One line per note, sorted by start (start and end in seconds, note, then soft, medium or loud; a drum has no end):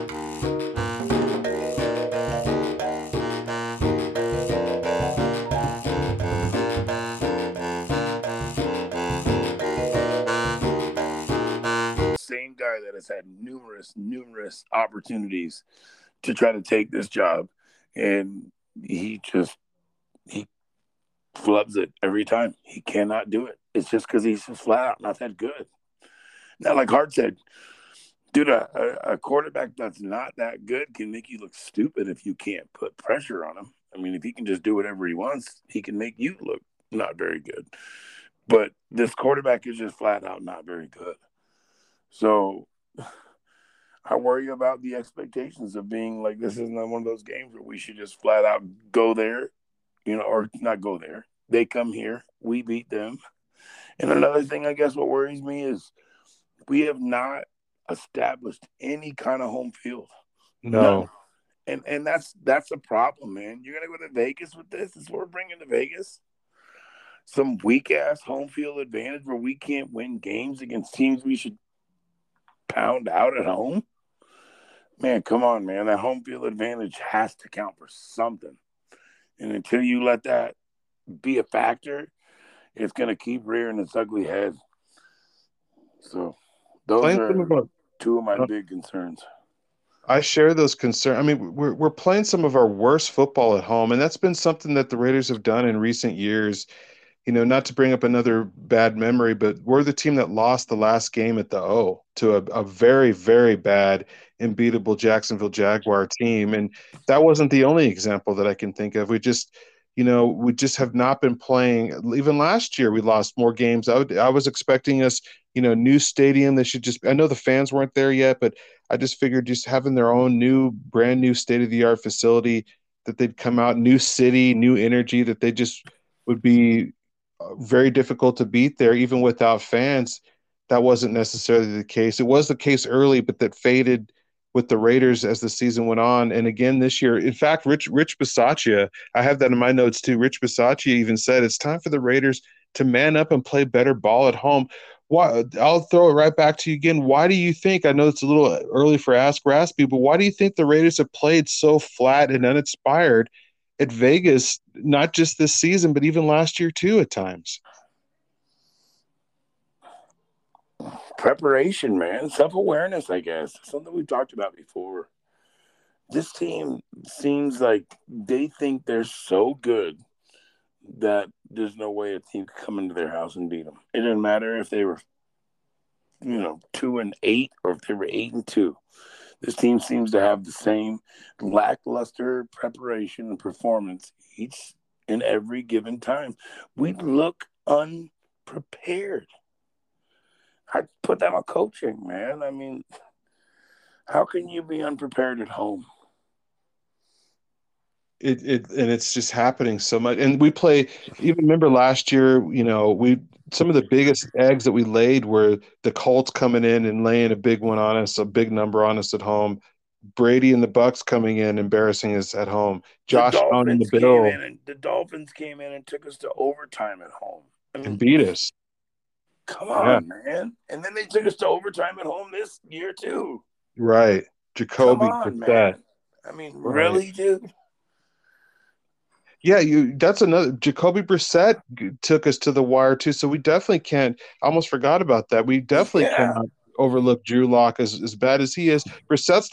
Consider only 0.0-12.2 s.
0.08 0.41 D#2 medium
0.08 high conga soft
0.08 high timbale medium
0.08 long guiro medium
0.42 0.66 D#4 medium
0.42 0.66 F#4 medium
0.42 0.66 A#4 loud
0.42 high conga medium
0.42 high timbale medium
0.42 short guiro medium
0.59 short guiro medium
0.75 1.03 A#2 loud
0.75 high conga soft
0.75 low conga medium
0.75 high timbale medium
0.75 long guiro medium
1.00 low timbale medium
1.10 1.37 A#2 medium
1.10 1.33 D#4 medium
1.10 1.33 F#4 medium
1.10 1.34 G#4 loud
1.10 high conga medium
1.10 low timbale loud
1.10 short guiro medium
1.22 low timbale medium
1.27 short guiro medium
1.33 low timbale medium
1.44 1.71 D#2 medium
1.44 1.52 F#4 medium
1.44 1.52 A#4 medium
1.44 cowbell loud
1.44 high conga soft
1.44 long guiro medium
1.61 1.76 B4 medium
1.61 1.77 D#5 medium
1.77 2.05 A#2 medium
1.77 2.01 D#4 medium
1.77 2.01 F#4 medium
1.77 2.01 A#4 medium
1.77 1.86 A#4 medium
1.77 1.86 D5 medium
1.77 high conga medium
1.77 short guiro medium
1.95 2.11 B4 medium
1.95 2.12 D#5 medium
1.95 short guiro medium
2.12 2.39 A#2 loud
2.12 2.20 A#4 medium
2.12 2.20 D#5 medium
2.12 cowbell medium
2.12 high conga soft
2.12 long guiro medium
2.28 2.45 D5 medium
2.28 high conga medium
2.32 2.46 F5 loud
2.45 2.72 D#2 loud
2.45 2.69 D#4 medium
2.45 2.70 F#4 medium
2.45 2.70 G#4 medium
2.45 2.78 A#4 medium
2.45 2.78 D#5 medium
2.45 high conga medium
2.45 low timbale medium
2.45 short guiro medium
2.63 short guiro medium
2.79 3.06 D#2 medium
2.79 3.44 D#5 medium
2.79 3.44 F#5 loud
2.79 cowbell loud
2.79 high conga soft
2.79 long guiro medium
3.13 3.40 A#2 loud
3.13 3.37 D#4 medium
3.13 3.38 F#4 medium
3.13 3.38 G#4 medium
3.13 high conga loud
3.13 short guiro medium
3.30 short guiro medium
3.46 3.74 A#2 loud
3.46 cowbell medium
3.46 high conga soft
3.46 long guiro medium
3.80 4.08 D#2 medium
3.80 4.05 D#4 loud
3.80 4.05 F#4 medium
3.80 4.05 A#4 loud
3.80 high conga medium
3.80 low conga medium
3.80 low timbale medium
3.80 short guiro medium
3.98 short guiro medium
4.14 4.42 A#2 medium
4.14 4.31 F4 medium
4.14 4.31 A#4 medium
4.14 cowbell loud
4.14 high conga soft
4.14 long guiro medium
4.32 4.49 B4 medium
4.32 4.49 D#5 medium
4.32 high conga medium
4.49 4.77 F2 medium
4.49 4.73 D4 medium
4.49 4.73 F4 medium
4.49 4.66 A#4 medium
4.49 4.74 A#4 medium
4.49 4.68 D5 medium
4.49 high conga medium
4.49 short guiro medium
4.66 4.83 B4 medium
4.66 4.83 D#5 medium
4.66 short guiro medium
4.83 5.10 F2 loud
4.83 5.00 A#4 medium
4.83 5.02 D5 medium
4.83 cowbell medium
4.83 high conga soft
4.83 long guiro medium
5.00 5.17 D#5 medium
5.00 5.17 F#5 loud
5.00 high conga medium
5.16 5.44 A#2 medium
5.16 5.41 D4 medium
5.16 5.41 F4 medium
5.16 5.41 A#4 medium
5.16 5.43 D5 medium
5.16 5.44 F5 medium
5.16 high conga medium
5.16 low timbale medium
5.16 short guiro medium
5.33 short guiro medium
5.46 5.52 A#5 medium
5.50 5.78 A#2 medium
5.50 6.16 F5 medium
5.50 cowbell loud
5.50 high conga loud
5.50 long guiro medium
5.55 6.17 G#5 loud
5.64 high conga medium
5.84 6.12 F2 loud
5.84 6.09 D4 medium
5.84 6.09 F4 medium
5.84 6.09 A#4 medium
5.84 high conga medium
5.84 short guiro medium
5.97 high conga loud
6.02 short guiro medium
6.08 low conga medium
6.19 6.47 F2 loud
6.19 cowbell medium
6.19 low conga medium
6.19 long guiro medium
6.32 low conga loud
6.43 low conga loud
6.53 6.80 A#2 medium
6.53 6.77 D4 medium
6.53 6.77 F4 medium
6.53 6.77 A#4 medium
6.53 low timbale medium
6.53 short guiro medium
6.70 short guiro medium
6.77 low conga medium
6.87 7.14 A#2 medium
6.87 cowbell loud
6.87 high conga soft
6.87 long guiro medium
7.20 7.48 F2 medium
7.20 7.45 D4 medium
7.20 7.45 F4 medium
7.20 7.45 A#4 loud
7.20 high conga medium
7.20 short guiro medium
7.38 short guiro medium
7.55 7.83 F2 loud
7.55 cowbell medium
7.55 high conga soft
7.55 long guiro medium
7.89 8.17 A#2 loud
7.89 8.13 D4 medium
7.89 8.13 F4 medium
7.89 8.14 A#4 loud
7.89 high conga medium
7.89 short guiro medium
8.06 short guiro medium
8.23 8.50 A#2 medium
8.23 cowbell loud
8.23 high conga soft
8.23 long guiro medium
8.41 high conga medium
8.57 8.85 F2 medium
8.57 8.81 D4 medium
8.57 8.81 F4 medium
8.57 8.82 A#4 medium
8.57 high conga loud
8.57 short guiro medium
8.74 short guiro medium
8.91 9.18 F2 loud
8.91 cowbell medium
8.91 high conga soft
8.91 long guiro medium
9.10 high conga medium
9.25 9.52 F2 medium
9.25 9.49 D4 medium
9.25 9.50 F4 medium
9.25 9.50 A#4 loud
9.25 high conga medium
9.25 low conga medium
9.25 low timbale medium
9.25 short guiro medium
9.43 short guiro medium
9.59 9.86 D#2 medium
9.59 9.77 F#4 medium
9.59 9.78 A#4 medium
9.59 cowbell loud
9.59 high conga soft
9.59 long guiro medium
9.77 9.89 B4 medium
9.77 9.89 D#5 loud
9.77 high conga medium
9.90 10.20 A#2 loud
9.90 10.17 D#4 medium
9.90 10.17 F#4 medium
9.90 10.09 D5 medium
9.90 9.94 D#5 medium
9.90 short guiro medium
9.94 10.18 A#4 medium
9.94 10.10 A#4 medium
9.94 high conga loud
10.09 11.94 B4 medium
10.09 11.93 D#5 medium
10.09 short guiro medium
10.26 10.54 A#2 loud
10.26 cowbell medium
10.26 high conga soft
10.26 long guiro medium
10.45 high conga medium
10.61 10.89 D#2 loud
10.61 10.85 D#4 medium
10.61 10.85 F#4 medium
10.61 10.85 A#4 loud
10.61 high conga medium
10.61 low timbale medium
10.61 short guiro medium
10.79 short guiro medium
10.96 11.23 D#2 loud
10.96 cowbell loud
10.96 high conga soft
10.96 long guiro medium
11.29 11.57 A#2 medium
11.29 11.53 D#4 medium
11.29 11.53 F#4 medium
11.29 11.54 G#4 medium
11.29 high conga loud
11.29 short guiro medium
11.46 short guiro medium
11.63 11.90 A#2 loud
11.63 cowbell medium
11.63 high conga soft
11.63 long guiro medium
11.97 12.16 D#2 medium
11.97 12.16 D#4 medium
11.97 12.16 F#4 medium
11.97 12.16 A#4 loud
11.97 high conga medium
11.97 low conga medium
11.97 short guiro medium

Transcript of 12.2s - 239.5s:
same guy that has had numerous numerous opportunities to try to take this job, and he just he flubs it every time. He cannot do it. It's just because he's just flat out not that good. Now, like Hart said, dude, a, a quarterback that's not that good can make you look stupid if you can't put pressure on him. I mean, if he can just do whatever he wants, he can make you look not very good. But this quarterback is just flat out not very good. So I worry about the expectations of being like this is not one of those games where we should just flat out go there, you know, or not go there. They come here, we beat them. And another thing, I guess, what worries me is we have not established any kind of home field. No. no. And and that's that's a problem, man. You're gonna go to Vegas with this. Is what we're bringing to Vegas. Some weak ass home field advantage where we can't win games against teams we should pound out at home. Man, come on, man. That home field advantage has to count for something. And until you let that be a factor, it's going to keep rearing its ugly head. So, those Playing are two of my uh, big concerns. I share those concerns. I mean, we're we're playing some of our worst football at home, and that's been something that the Raiders have done in recent years you know, not to bring up another bad memory, but we're the team that lost the last game at the O to a, a, very, very bad, unbeatable Jacksonville Jaguar team. And that wasn't the only example that I can think of. We just, you know, we just have not been playing. Even last year, we lost more games. I, would, I was expecting us, you know, new stadium. They should just, I know the fans weren't there yet, but I just figured just having their own new, brand new state of the art facility that they'd come out, new city, new energy, that they just would be uh, very difficult to beat there, even without fans. That wasn't necessarily the case. It was the case early, but that faded with the Raiders as the season went on. And again this year, in fact, Rich Rich Bisaccia, I have that in my notes too. Rich Bisaccia even said it's time for the Raiders to man up and play better ball at home. Why, I'll throw it right back to you again. Why do you think? I know it's a little early for Ask Raspy, but why do you think the Raiders have played so flat and uninspired at Vegas, not just this season, but even last year too, at times. Preparation, man, self awareness, I guess, something we've talked about before. This team seems like they think they're so good that there's no way a team could come into their house and beat them. It didn't matter if they were, you know, two and eight or if they were eight and two. This team seems to have the same lackluster preparation and performance each and every given time. We look unprepared. I put that on coaching, man. I mean, how can you be unprepared at home? It, it and it's just happening so much. And we play. Even remember last year, you know, we some of the biggest eggs that we laid were the Colts coming in and laying a big one on us, a big number on us at home. Brady and the Bucs coming in, embarrassing us at home. Josh Allen and the Bill. And the Dolphins came in and took us to overtime at home. I mean, and beat us. Come on, yeah. man. And then they took us to overtime at home this year too. Right. Jacoby on, man. I mean, right. really, dude? Yeah, you. That's another. Jacoby Brissett took us to the wire too, so we definitely can't. I almost forgot about that. We definitely yeah. cannot overlook Drew Lock as, as bad as he is. Brissett's